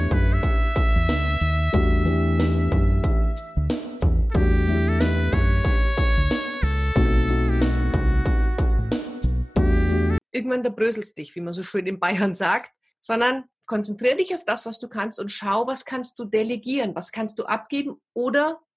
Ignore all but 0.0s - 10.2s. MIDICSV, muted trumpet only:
0, 0, Header, 1, 2, 480
1, 0, Start_track
1, 0, Tempo, 652174
1, 1279, Time_signature, 4, 2, 24, 8
1, 7492, End_track
2, 0, Start_track
2, 0, Title_t, "Muted trumpet"
2, 0, Program_c, 0, 59
2, 0, Note_on_c, 0, 73, 95
2, 97, Note_on_c, 0, 71, 85
2, 108, Note_off_c, 0, 73, 0
2, 247, Note_on_c, 0, 76, 105
2, 258, Note_off_c, 0, 71, 0
2, 2730, Note_off_c, 0, 76, 0
2, 3170, Note_on_c, 0, 69, 63
2, 3206, Note_on_c, 0, 67, 88
2, 3217, Note_off_c, 0, 69, 0
2, 3597, Note_on_c, 0, 69, 83
2, 3608, Note_off_c, 0, 67, 0
2, 3685, Note_on_c, 0, 71, 92
2, 3696, Note_off_c, 0, 69, 0
2, 3927, Note_on_c, 0, 73, 108
2, 3938, Note_off_c, 0, 71, 0
2, 4880, Note_on_c, 0, 69, 98
2, 4891, Note_off_c, 0, 73, 0
2, 5514, Note_on_c, 0, 67, 81
2, 5525, Note_off_c, 0, 69, 0
2, 5604, Note_on_c, 0, 66, 80
2, 5616, Note_off_c, 0, 67, 0
2, 6562, Note_off_c, 0, 66, 0
2, 7052, Note_on_c, 0, 67, 94
2, 7436, Note_on_c, 0, 69, 82
2, 7447, Note_off_c, 0, 67, 0
2, 7492, Note_off_c, 0, 69, 0
2, 7492, End_track
0, 0, End_of_file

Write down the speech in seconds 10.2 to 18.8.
Irgendwann da bröselst dich, wie man so schön in Bayern sagt, sondern konzentriere dich auf das, was du kannst und schau, was kannst du delegieren, was kannst du abgeben oder